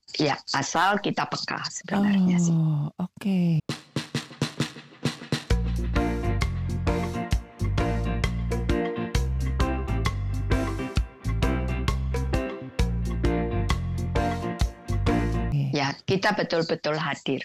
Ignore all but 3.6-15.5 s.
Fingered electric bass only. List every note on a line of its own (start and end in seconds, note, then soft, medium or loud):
5.51 6.20 A#1 medium
6.25 6.42 G1 medium
6.43 7.11 F1 medium
7.61 7.78 G1 medium
7.79 8.22 A1 medium
8.24 8.68 A#1 medium
9.16 9.85 C2 loud
9.89 10.06 A1 medium
10.07 10.76 G1 loud
11.25 11.42 A1 medium
11.43 11.86 B1 medium
11.89 12.32 C2 medium
12.80 13.49 A#1 loud
13.53 13.70 G1 medium
13.71 14.40 F1 medium
14.89 15.07 G1 medium
15.08 15.51 A1 medium